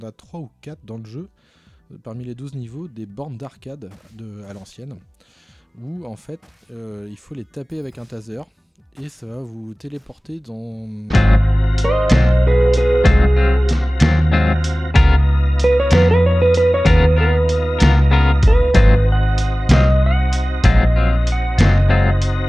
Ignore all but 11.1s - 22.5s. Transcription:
<<
  \new Staff \with { instrumentName = "Electric slide guitar" } { \time 12/8 \key aes \mixolydian \tempo 4. = 63 r4 <c'' ees''>8 <c'' ees''>8 <aes' ces''>8 <aes' ces''>8 aes'4 r2 | r4 ces''16 des''16 ces''16 ces''16 des''16 ces''16 ces''16 des''16 ces''8 ces''4 r4 ces''8~ | ces''8 ges''4 ees''8 ges''4 ees''4 ges''8 ees''4 r8 | }
  \new Staff \with { instrumentName = "Tonewheel organ" } { \time 12/8 \key aes \mixolydian <c' f' ges' bes''>1. | <ces' ees' f' bes''>1. | <c' ees' ges' bes''>1. | }
  \new Staff \with { instrumentName = "Clean electric guitar" } { \time 12/8 \key aes \mixolydian <aes, ges c' f'>8 r4 <ges c' f'>8 r4 <aes, ges c' f'>8 <ges c' f'>8 r8 <ges c' f'>8 <aes, ges c' f'>8 r8 | <des ces' f' bes'>8 r4 <ces' f' bes'>8 r4 <des ces' f' bes'>8 <ces' f' bes'>8 r8 <ces' f' bes'>8 <des ces' f' bes'>8 r8 | <aes, ges c' f'>8 r4 <ges c' f'>8 r4 <aes, ges c' f'>8 <ges c' f'>8 r8 <ges c' f'>8 <aes, ges c' f'>8 r8 | }
  \new Staff \with { instrumentName = "Fingered electric bass" } { \clef bass \time 12/8 \key aes \mixolydian aes,,4. ces,4. c,4. ees,4. | des,4. f,4. ees,4. des,4. | aes,,4. c,4. bes,,4. ges,,4. | }
  \new DrumStaff \with { instrumentName = "Drums" } \drummode { \time 12/8 <hh bd>4 hh8 <hh sn>4 hh8 <hh bd>4 <hh sn>8 <hh sn>4 hh8 | <hh bd>4 hh8 <hh sn>4 hh8 <hh bd>4 hh8 <hh sn>4 <hh bd>8 | <hh bd>4 hh8 <hh sn>4 hh8 <hh bd>4 hh8 <hh sn>4 hh8 | }
>>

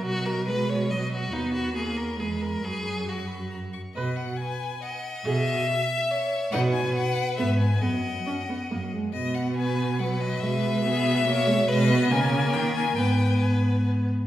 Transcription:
<<
  \new Staff \with { instrumentName = "Violin" } { \time 3/4 \key b \major \tempo 4 = 140 dis''2 dis''4 | b''2 b''4 | b''4 cis'''8 b''8 ais''8 cis'''8 | dis''8 fis''8 gis''4 fis''4 |
e''2. | fis''8 gis''8 fis''4 e''8 gis''8 | fis''2~ fis''8 r8 | dis''8 fis''8 gis''4 fis''8 dis''8 |
e''2. | \key gis \minor dis''4 gis''4 g''8 gis''8 | g''4 gis''4 r4 | }
  \new Staff \with { instrumentName = "Violin" } { \time 3/4 \key b \major fis'8 ais'8 b'8 cis''8 dis''8 fis'8 | dis'8 fis'8 gis'8 ais'8 gis'8 ais'8 | gis'4 fis'4. r8 | r4 b'4 dis''4~ |
dis''4 e''4 cis''4 | b'2. | dis''2~ dis''8 r8 | r4 b'4 b'4~ |
b'4 gis'4 cis''4 | \key gis \minor b'4 ais'2 | b'2~ b'8 r8 | }
  \new Staff \with { instrumentName = "Viola" } { \time 3/4 \key b \major fis4 gis4 fis4 | b4 ais4 gis4 | fis2~ fis8 r8 | b'8 r2 r8 |
gis'8 r2 r8 | dis'8 r4. b8 r8 | b8 r8 cis'8 b8 ais8 gis8 | b2 fis4 |
gis4 b4 ais8 gis8 | \key gis \minor gis8 b8 ais2 | b2~ b8 r8 | }
  \new Staff \with { instrumentName = "Cello" } { \clef bass \time 3/4 \key b \major b,2. | dis,2 e,4 | fis,2~ fis,8 r8 | b,4 r2 |
b,4 r2 | b,4 r4 gis,4 | fis,4 r4 fis,4 | b,2. |
b,2. | \key gis \minor b,4 cis4 dis4 | gis,2~ gis,8 r8 | }
>>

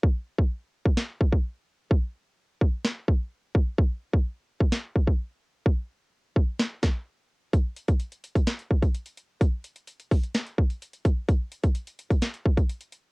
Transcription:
\new DrumStaff \with { instrumentName = "Drums" } \drummode { \time 4/4 \tempo 4 = 128 bd8. bd16 r8. bd16 sn8 bd16 bd16 r4 | bd4 r8 bd8 sn8 bd8 r8 bd8 | bd8. bd16 r8. bd16 sn8 bd16 bd16 r4 | bd4 r8 bd8 sn8 <bd sn>8 r4 |
<hh bd>8 hh16 <hh bd>16 hh16 hh16 hh16 <hh bd>16 <hh sn>16 hh16 bd16 <hh bd>16 hh16 hh16 hh8 | <hh bd>8 hh16 hh16 hh16 hh16 <hho bd>16 hh16 <hh sn>16 hh16 bd16 hh16 hh16 hh16 <hh bd>8 | <hh bd>8 hh16 <hh bd>16 hh16 hh16 hh16 <hh bd>16 <hh sn>16 hh16 bd16 <hh bd>16 hh16 hh16 hh8 | }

